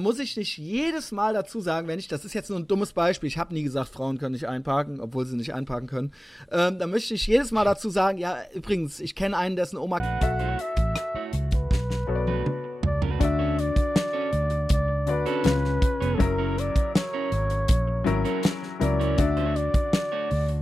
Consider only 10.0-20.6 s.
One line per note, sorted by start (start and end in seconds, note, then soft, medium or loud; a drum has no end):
10.00 10.17 A#1 medium
10.00 10.23 B3 medium
10.00 10.20 D4 soft
10.00 10.21 F#4 medium
10.00 10.20 F#4 soft
10.00 10.22 A4 medium
10.00 10.19 B4 soft
10.00 10.23 D5 medium
10.00 10.63 F#5 loud
10.00 closed hi-hat soft
10.04 10.20 A3 soft
10.21 10.54 B1 medium
10.21 11.29 F#4 medium
10.21 11.29 A4 medium
10.21 11.30 E5 medium
10.21 muted clean electric guitar stroke soft
10.21 kick medium
10.21 closed hi-hat medium
10.39 10.58 A3 medium
10.39 10.58 E4 medium
10.39 10.58 F#4 medium
10.39 10.58 C#5 medium
10.39 closed hi-hat soft
10.59 11.27 E5 medium
10.59 muted clean electric guitar stroke soft
10.59 closed hi-hat medium
10.77 10.93 A1 medium
10.77 muted clean electric guitar stroke soft
10.77 kick medium
10.77 closed hi-hat medium
10.96 muted clean electric guitar stroke soft
10.96 cross-stick loud
10.96 closed hi-hat medium
11.14 11.33 A3 soft
11.14 11.33 E4 medium
11.14 11.33 F#4 medium
11.14 11.33 C#5 medium
11.14 muted fingered electric bass stroke soft
11.33 11.66 C#2 medium
11.33 muted clean electric guitar stroke soft
11.33 closed hi-hat medium
11.51 12.80 B4 medium
11.51 muted clean electric guitar stroke soft
11.51 kick medium
11.51 closed hi-hat soft
11.71 12.04 B1 medium
11.71 muted clean electric guitar stroke soft
11.71 kick medium
11.71 snare medium
11.90 muted clean electric guitar stroke soft
11.90 snare soft
12.07 12.41 B1 medium
12.07 12.89 B3 medium
12.07 12.89 F#4 medium
12.07 12.89 A4 medium
12.07 12.15 C#5 medium
12.15 12.93 D5 medium
12.27 12.45 A3 medium
12.27 12.45 D4 medium
12.27 12.46 F#4 medium
12.27 12.46 B4 medium
12.27 high tom medium
12.46 muted clean electric guitar stroke soft
12.46 mid tom medium
12.64 muted clean electric guitar stroke soft
12.83 13.16 C#2 medium
12.83 13.01 D5 medium
12.83 floor tom medium
13.02 13.20 A3 soft
13.02 13.20 D4 soft
13.02 13.19 F#4 medium
13.02 13.21 B4 medium
13.02 floor tom medium
13.19 13.70 D2 loud
13.19 14.28 D3 medium
13.19 14.28 D4 medium
13.19 14.28 F#4 medium
13.19 14.28 D5 medium
13.19 13.61 E5 loud
13.19 muted clean electric guitar stroke soft
13.19 kick medium
13.19 closed hi-hat medium
13.39 13.57 C#4 medium
13.39 13.57 F#4 medium
13.39 13.57 A4 medium
13.39 13.57 C#5 medium
13.58 14.71 D5 loud
13.58 muted clean electric guitar stroke soft
13.58 closed hi-hat medium
13.76 muted fingered electric bass stroke soft
13.76 muted clean electric guitar stroke soft
13.76 kick medium
13.76 closed hi-hat medium
13.95 muted clean electric guitar stroke soft
13.95 snare loud
13.95 closed hi-hat medium
14.13 14.31 C#4 medium
14.13 14.31 F#4 medium
14.13 14.31 A4 medium
14.13 14.32 C#5 medium
14.32 14.65 D2 medium
14.32 muted clean electric guitar stroke soft
14.32 closed hi-hat medium
14.50 muted clean electric guitar stroke medium
14.50 closed hi-hat soft
14.69 15.08 C#2 medium
14.69 15.12 D5 medium
14.69 muted clean electric guitar stroke soft
14.69 kick loud
14.69 closed hi-hat medium
14.88 muted clean electric guitar stroke soft
15.06 15.24 D2 medium
15.06 15.44 D3 medium
15.06 15.45 D4 medium
15.06 15.45 F#4 medium
15.06 16.16 B4 medium
15.06 15.46 D5 medium
15.06 closed hi-hat medium
15.26 15.44 C#4 medium
15.26 15.44 F#4 medium
15.26 15.45 A4 medium
15.26 15.44 C#5 medium
15.26 closed hi-hat soft
15.44 15.78 C#2 loud
15.44 16.04 C#3 medium
15.44 16.05 C#4 medium
15.44 16.05 F4 medium
15.44 16.05 B4 medium
15.44 muted clean electric guitar stroke soft
15.44 snare medium
15.44 closed hi-hat medium
15.63 muted clean electric guitar stroke soft
15.63 snare soft
15.82 kick loud
15.82 closed hi-hat medium
16.00 16.18 F1 medium
16.00 16.19 B3 medium
16.00 16.20 F4 medium
16.00 16.20 G#4 medium
16.00 16.19 C#5 medium
16.00 closed hi-hat soft
16.15 17.27 C#3 medium
16.15 17.26 F#3 medium
16.15 16.23 A4 medium
16.19 16.69 F#1 loud
16.19 17.27 E4 medium
16.19 17.28 A#4 loud
16.19 16.61 A#4 medium
16.19 muted clean electric guitar stroke soft
16.19 kick medium
16.19 closed hi-hat medium
16.38 16.56 C#4 medium
16.38 16.56 E4 medium
16.38 16.57 A#4 medium
16.38 16.56 C#5 medium
16.57 16.95 D5 medium
16.57 muted clean electric guitar stroke soft
16.57 closed hi-hat medium
16.76 muted fingered electric bass stroke soft
16.76 muted clean electric guitar stroke soft
16.76 kick medium
16.76 closed hi-hat medium
16.95 18.40 C#5 medium
16.95 muted clean electric guitar stroke soft
16.95 snare loud
16.95 closed hi-hat medium
17.13 17.31 C#4 medium
17.13 17.31 E4 medium
17.13 17.31 A#4 medium
17.13 17.31 C#5 medium
17.32 17.65 G#1 medium
17.32 muted clean electric guitar stroke soft
17.32 closed hi-hat medium
17.50 muted clean electric guitar stroke medium
17.50 closed hi-hat soft
17.68 18.02 A#1 medium
17.68 muted clean electric guitar stroke soft
17.68 kick loud
17.68 closed hi-hat loud
17.87 muted clean electric guitar stroke soft
18.04 18.23 G#1 medium
18.04 18.59 F#3 medium
18.04 18.60 C#4 medium
18.04 18.60 E4 medium
18.04 18.61 A#4 loud
18.04 closed hi-hat medium
18.25 18.42 C#4 medium
18.25 18.43 E4 medium
18.25 18.43 A#4 medium
18.25 18.43 C#5 medium
18.25 closed hi-hat soft
18.43 muted clean electric guitar stroke soft
18.43 snare loud
18.43 closed hi-hat medium
18.62 muted clean electric guitar stroke soft
18.62 snare soft
18.79 19.14 C#2 medium
18.79 19.07 F#3 medium
18.79 19.08 C#4 medium
18.79 19.08 E4 medium
18.79 19.08 A#4 medium
18.79 19.21 D5 medium
18.79 closed hi-hat medium
19.00 19.18 C#4 medium
19.00 19.19 E4 medium
19.00 19.18 A#4 medium
19.00 19.18 C#5 medium
19.00 closed hi-hat soft
19.17 19.68 D2 medium
19.17 20.26 D3 medium
19.17 20.26 D4 medium
19.17 20.26 F#4 medium
19.17 20.27 D5 loud
19.17 19.58 E5 medium
19.17 kick medium
19.17 closed hi-hat medium
19.37 19.54 A3 medium
19.37 19.55 D4 medium
19.37 19.55 F#4 medium
19.37 19.55 C#5 medium
19.37 closed hi-hat soft
19.55 20.62 D5 medium
19.55 muted clean electric guitar stroke soft
19.55 closed hi-hat medium
19.74 muted clean electric guitar stroke soft
19.74 muted fingered electric bass stroke soft
19.74 kick medium
19.74 closed hi-hat medium
19.93 muted clean electric guitar stroke soft
19.93 snare loud
19.93 closed hi-hat medium
20.12 20.30 A3 medium
20.12 20.30 D4 medium
20.12 20.30 F#4 medium
20.12 20.30 C#5 medium
20.31 20.62 D2 medium
20.31 muted clean electric guitar stroke soft
20.31 open hi-hat medium
20.48 muted clean electric guitar stroke soft
20.48 closed hi-hat medium